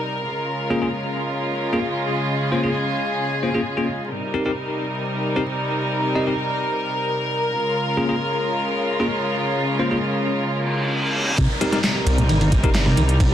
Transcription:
Already playing: C3 G3 D#4 A#4
0.25 C#3 G#3 F4
0.70 A#3 C#4 F4 G#4
0.82 A#3 C#4 F4 G#4
1.73 A#3 C#4 F4 G#4
2.07 G#4
2.52 A#3 C#4 F4 C5
2.63 A#3 C#4 F4 G#4
3.43 A#3 C#4 F4 C5
3.54 A#3 C#4 F4 G#4
3.77 A#3 C#4 F4 G#4
4.11 C3 G3 D#4 A#4
4.34 C4 D#4 G4 A#4
4.46 C4 D#4 G4 A#4
5.36 C4 D#4 G4 A#4
6.15 C4 D#4 G4 D#5
6.27 C4 D#4 G4 A#4
7.52 C#3 G#3 F4
7.97 A#3 C#4 F4 G#4
8.09 A#3 C#4 F4 G#4
9.00 A#3 C#4 F4 G#4
9.79 A#3 C#4 F4 C5
9.91 A#3 C#4 F4 G#4
10.48 reverse cymbal
11.38 C3 G3 D#4 A#4, kick, closed hi-hat, ride, downlifter
11.61 C4 D#4 G4 A#4, snare, closed hi-hat, ride
11.72 C4 D#4 G4 A#4, snare, closed hi-hat
11.84 snare, clap, closed hi-hat, ride
12.06 C2, closed hi-hat, ride
12.18 A#2, closed hi-hat
12.29 G1 D#3, closed hi-hat, ride
12.41 D#3, ride
12.52 kick, closed hi-hat, ride
12.64 C4 D#4 G4 A#4, kick, closed hi-hat
12.75 snare, clap, closed hi-hat, ride
12.86 C3, snare
12.97 C2 D#3, closed hi-hat, ride
13.09 closed hi-hat
13.20 kick, closed hi-hat, ride

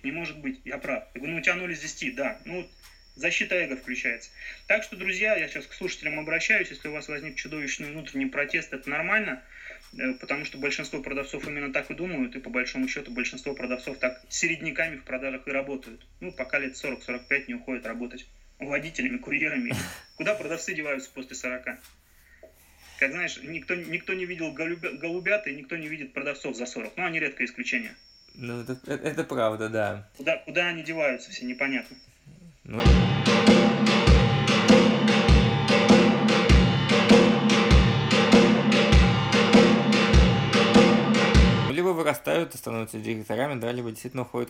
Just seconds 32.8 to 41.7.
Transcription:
32.85 kick, snare, ride
33.26 snare, ride
33.47 snare, ride
33.86 snare, ride
34.07 kick, snare, ride
34.47 snare, ride
34.68 snare, ride
35.08 snare, ride
35.28 kick, snare, ride
35.68 snare, ride
35.89 snare, ride
36.28 snare, ride
36.49 kick, snare, ride
36.89 snare, ride
37.09 snare, ride
37.49 snare, ride
37.71 kick, snare, ride
38.11 snare, ride
38.32 snare, ride
38.72 snare, ride
38.92 kick, snare, ride
39.32 snare, ride
39.53 snare, ride
39.92 snare, ride
40.13 kick, snare, ride
40.53 snare, ride
40.74 snare, ride
41.14 snare, ride
41.35 kick, snare, ride

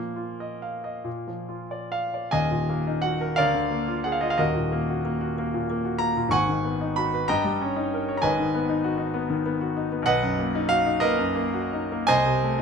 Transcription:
Already playing: A#2 F3 A#3
0.16 F4
0.40 D#5
0.62 F5
0.84 D#5
1.04 A#2
1.27 F3
1.49 F4
1.71 D5
1.92 F5
2.14 D5
2.31 D#1 D#2 D#5 G#5
2.51 A#2
2.69 A#3
2.87 D#4
3.02 F#4 F#5
3.21 A#4
3.36 D2 A#4 D5 F5
3.54 D3
3.71 A#3
3.88 F4
4.04 G#4 F#5
4.12 F5
4.21 F4 D#5
4.30 F5
4.38 D#1 D#2 F#4 A#4 D#5
4.56 A#2
4.72 A#3
4.89 F#4
5.05 A#3
5.21 F#4
5.38 A#3
5.54 A#2
5.70 A#3
5.85 F#4
5.99 A#3 A#5
6.17 A#2
6.28 G#1 G#2 F#5 G#5 C#6
6.49 D#3
6.65 B3
6.81 D#4
6.96 F#4 B5
7.14 B4
7.28 G2 D#5 G5 A#5
7.45 G3
7.61 C#4
7.76 D#4
7.94 A#4
8.09 C#5
8.17 A#5
8.22 G#1 G#2 B4 D#5 G#5
8.39 D#3
8.54 B3
8.69 D#4
8.84 F#4
8.98 D#4
9.14 B3
9.30 D#3
9.46 B3
9.61 F#4
9.77 D#4
9.92 B3
10.02 B1 F#5
10.07 B4 D#5
10.23 F#2
10.39 A#3
10.55 D#4
10.69 F#4 F5
10.86 D#4
11.00 A#3 A#4 B4 D#5
11.19 F#2
11.35 A#3
11.54 F#4
11.73 D#4
11.92 A#3
12.07 C2 C5 D#5 G#5
12.26 C3
12.43 A3

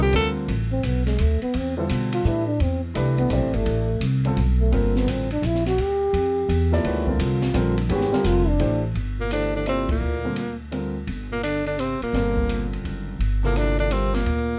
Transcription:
Already playing: C2 D3 G3 C4 F4 A#4
0.02 G4
0.13 D2 D3 G3 C4 F4 A4 A#4, ride
0.48 A1, ride
0.72 C4
0.83 B1 B3, hi-hat pedal, ride
1.06 G#3, snare, ride
1.18 D2 A3, hi-hat pedal, ride
1.42 B3, muted upright bass stroke, ride
1.54 E2 C4, ride
1.77 D3 E3 G3 F4 A4 C5
1.89 B2, hi-hat pedal, ride
2.12 F4, ride
2.24 A2 E3 A3 D4 E4 G4 B4, hi-hat pedal
2.47 D4
2.60 E2 C4, ride
2.84 E3
2.94 C2 E3 G3 A3 D4 G4 B4, hi-hat pedal, ride
3.18 B3, ride
3.30 B1 E3 A3 C4 D4 G4 D5, hi-hat pedal, ride
3.41 A1
3.53 G1 A3, ride
3.65 A1, ride
4.00 C2, hi-hat pedal, ride
4.25 D3 G3 C4 F4 A4, ride
4.37 B1, ride
4.60 A3
4.72 G1 D3 G3 A#3 C4 F4 A#4, ride
4.96 B3, snare
5.07 A1 C4, hi-hat pedal, ride
5.31 D4, ride
5.42 A#1 E4, hi-hat pedal, ride
5.54 snare
5.66 F#4, snare, ride
5.77 D2 G4, ride
6.13 F2, ride
6.49 E2, hi-hat pedal, ride
6.71 F3 A#3 E4 A4 D5, snare
6.84 D2 D#3 G#3 C#4 F#4 B4, ride
7.07 D3 G3 C4 F4 A#4, kick
7.19 C2 F4, hi-hat pedal, ride
7.42 snare, ride
7.54 A#1 D3 G3 C4 F4 A#4, hi-hat pedal, ride
7.78 D4, ride
7.89 G1 D#3 G#3 C#4 F#4 G4 B4, ride
8.01 snare
8.12 D3 G3 C4 F4 A#4, muted upright bass stroke, snare
8.24 F1 F4, hi-hat pedal, ride
8.48 D4
8.59 A1 E3 A3 D4 G4 C5, ride
8.95 G1, ride
9.18 A#2 A#3
9.31 D3 E3 A3 D4 G4 C5, hi-hat pedal, ride
9.55 D3 D4
9.66 C3 F3 A#3 C4 E4 A4 D5, hi-hat pedal, ride
9.89 A#2 A#3, kick, ride
10.01 D2
10.25 D3 G3 C4 F4 A#4
10.36 hi-hat pedal, ride
10.71 D3 G3 C4 F4 A#4, ride
11.07 G1, ride
11.31 A#2 A#3
11.43 D3 D4, hi-hat pedal, ride
11.66 D3 D4, ride
11.78 C3 C4, hi-hat pedal, ride
12.01 A#2 A#3, muted upright bass stroke, ride
12.13 G1 D3 G3 C4 F4 A#4, snare, ride
12.37 kick
12.49 hi-hat pedal, ride
12.73 ride
12.84 F#1, ride
13.19 G1, ride
13.43 A#2 C3 F3 A#3 E4 A4, snare
13.56 D3 D4, hi-hat pedal, ride
13.79 D3 D4, ride
13.89 C3 D3 G3 C4 F4 A#4, hi-hat pedal, ride
14.14 A#2 A#3, snare, ride
14.25 D2, ride

